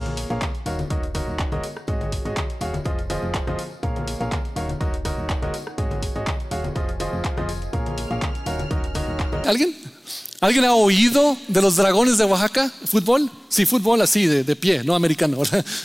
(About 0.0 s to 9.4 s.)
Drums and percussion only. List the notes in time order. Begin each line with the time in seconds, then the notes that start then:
0.06 closed hi-hat, tambourine, high conga
0.17 open hi-hat, tambourine
0.30 closed hi-hat, tambourine
0.41 kick, clap, closed hi-hat, tambourine, high conga
0.55 closed hi-hat, tambourine
0.66 open hi-hat, tambourine
0.79 closed hi-hat, tambourine, high conga
0.90 kick, closed hi-hat, tambourine
1.03 closed hi-hat, tambourine
1.14 kick, cross-stick, open hi-hat, tambourine, high conga
1.28 tambourine
1.39 kick, clap, closed hi-hat, tambourine
1.52 closed hi-hat, tambourine, high conga
1.63 open hi-hat, tambourine
1.76 cross-stick, tambourine
1.87 kick, closed hi-hat, tambourine
2.01 closed hi-hat, tambourine, high conga
2.12 kick, open hi-hat, tambourine
2.25 closed hi-hat, tambourine
2.36 kick, clap, closed hi-hat, tambourine, high conga
2.50 closed hi-hat, tambourine
2.61 open hi-hat, tambourine
2.74 closed hi-hat, tambourine, high conga
2.84 kick, closed hi-hat, tambourine
2.99 closed hi-hat, tambourine
3.10 open hi-hat, tambourine, high conga
3.22 tambourine
3.34 kick, clap, closed hi-hat, tambourine
3.47 cross-stick, closed hi-hat, tambourine, high conga
3.59 open hi-hat, tambourine
3.71 tambourine
3.83 kick, closed hi-hat, tambourine
3.96 closed hi-hat, tambourine, high conga
4.08 open hi-hat, tambourine
4.20 closed hi-hat, tambourine
4.32 kick, clap, closed hi-hat, tambourine, high conga
4.45 closed hi-hat, tambourine
4.56 open hi-hat, tambourine
4.69 closed hi-hat, tambourine, high conga
4.80 kick, closed hi-hat, tambourine
4.94 closed hi-hat, tambourine
5.05 kick, cross-stick, open hi-hat, tambourine, high conga
5.18 tambourine
5.29 kick, clap, closed hi-hat, tambourine
5.42 closed hi-hat, tambourine, high conga
5.54 open hi-hat, tambourine
5.67 cross-stick, tambourine
5.78 kick, closed hi-hat, tambourine
5.91 closed hi-hat, tambourine, high conga
6.03 kick, open hi-hat, tambourine
6.15 closed hi-hat, tambourine
6.27 kick, clap, closed hi-hat, tambourine, high conga
6.40 closed hi-hat, tambourine
6.51 open hi-hat, tambourine
6.64 closed hi-hat, tambourine, high conga
6.75 kick, closed hi-hat, tambourine
6.88 closed hi-hat, tambourine
7.00 open hi-hat, tambourine, high conga
7.13 tambourine
7.24 kick, clap, closed hi-hat, tambourine
7.37 cross-stick, closed hi-hat, tambourine, high conga
7.49 open hi-hat, tambourine
7.62 closed hi-hat, tambourine
7.73 kick, closed hi-hat, tambourine
7.86 closed hi-hat, tambourine, high conga
7.97 open hi-hat, tambourine
8.10 closed hi-hat, tambourine
8.22 kick, clap, closed hi-hat, tambourine, high conga
8.35 closed hi-hat, tambourine
8.46 open hi-hat, tambourine
8.59 closed hi-hat, tambourine, high conga
8.71 kick, closed hi-hat, tambourine
8.84 closed hi-hat, tambourine
8.95 kick, cross-stick, open hi-hat, tambourine, high conga
9.09 tambourine
9.19 kick, clap, closed hi-hat, tambourine
9.32 closed hi-hat, tambourine, high conga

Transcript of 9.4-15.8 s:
¿Alguien? ¿Alguien ha oído de los dragones de Oaxaca? ¿Fútbol? Sí, fútbol así, de, de pie, no americano.